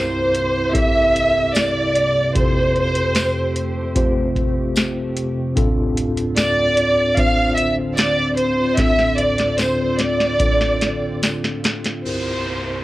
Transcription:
Already playing: C2 G2 C3 A#3 C4 E4 G4 A#4 C5
0.35 closed hi-hat
0.72 C4 E4 G4 A4 E5, kick, closed hi-hat
1.16 closed hi-hat
1.55 D5, snare, closed hi-hat, tambourine
1.96 closed hi-hat
2.34 F2 C3 A3 C4 F4 G4 A4 C5, kick, closed hi-hat
2.76 closed hi-hat
2.95 closed hi-hat
3.15 snare, closed hi-hat, tambourine
3.56 closed hi-hat
3.95 C4 F4 G4 C5, kick, closed hi-hat
4.36 kick, closed hi-hat
4.76 snare, closed hi-hat, tambourine
5.17 closed hi-hat
5.56 D2 A2 D3 C4 D4 F4 A4, kick, closed hi-hat
5.97 closed hi-hat
6.17 closed hi-hat
6.37 D5, snare, closed hi-hat, tambourine
6.77 closed hi-hat
7.16 C4 D4 F4 C5 F5, kick, closed hi-hat
7.55 E5, closed hi-hat
7.95 D5, closed hi-hat, tambourine
7.99 snare
8.36 C5, closed hi-hat
8.77 D2 A2 C4 D4 F4 A4 E5, kick, snare, closed hi-hat
8.99 snare
9.17 D5, closed hi-hat
9.38 snare, closed hi-hat
9.57 C5, snare, closed hi-hat, tambourine
9.99 D5, snare, closed hi-hat
10.20 snare
10.40 C4 D4 F4 A4, kick, closed hi-hat
10.61 snare
10.81 snare, closed hi-hat
11.23 snare, closed hi-hat, tambourine
11.44 snare
11.64 snare, closed hi-hat
11.84 snare, closed hi-hat
12.04 C2 G2 C3 A#3 C4 E4 G4 A#4 C5, downlifter

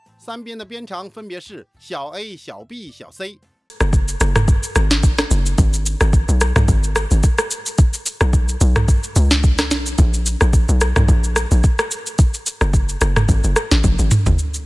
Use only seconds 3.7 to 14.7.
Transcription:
3.81 F#1, cross-stick, shaker
3.93 kick, shaker
4.08 shaker
4.21 F#1, cross-stick, shaker
4.36 cross-stick, mid tom, shaker
4.48 kick, shaker
4.63 shaker
4.76 G#1, cross-stick, shaker
4.91 snare, shaker
5.03 kick, shaker
5.18 cross-stick, snare, shaker
5.31 F#1, shaker
5.46 shaker
5.58 G#1, kick, shaker
5.74 shaker
5.86 shaker
6.01 G#1, cross-stick, shaker
6.13 kick, shaker
6.28 B1, shaker
6.41 cross-stick, shaker
6.56 B1, cross-stick, mid tom, shaker
6.68 G#1, kick, shaker
6.84 shaker
6.96 cross-stick, shaker
7.11 G#1, shaker
7.23 kick, shaker
7.38 cross-stick, shaker
7.51 shaker
7.66 shaker
7.78 kick, shaker
7.94 shaker
8.06 shaker
8.21 B1, cross-stick, shaker
8.33 kick, shaker
8.49 shaker
8.61 B1, shaker
8.76 cross-stick, mid tom, shaker
8.88 kick, shaker
9.04 shaker
9.16 C#2, shaker
9.31 snare, shaker
9.44 kick, shaker
9.59 cross-stick, snare, shaker
9.71 B1, snare, shaker
9.86 shaker
9.98 A#1, kick, shaker
10.14 shaker
10.26 shaker
10.41 A#1, cross-stick, shaker
10.53 kick, shaker
10.69 B1, shaker
10.81 cross-stick, shaker
10.96 B1, cross-stick, mid tom, shaker
11.08 A#1, kick, shaker
11.24 shaker
11.36 cross-stick, shaker
11.51 A#1, shaker
11.64 kick, shaker
11.79 cross-stick, shaker
11.91 shaker
12.07 shaker
12.19 kick, shaker
12.34 shaker
12.46 shaker
12.61 F#1, cross-stick, shaker
12.74 kick, shaker
12.89 shaker
13.01 F#1, cross-stick, shaker
13.16 cross-stick, mid tom, shaker
13.29 G#1, kick, shaker
13.44 F#1, shaker
13.56 cross-stick, shaker
13.71 A1, snare, shaker
13.84 F#1, kick, high tom, shaker
13.99 G#1, shaker
14.11 mid tom, shaker
14.26 F#1, floor tom, shaker
14.39 shaker
14.54 shaker

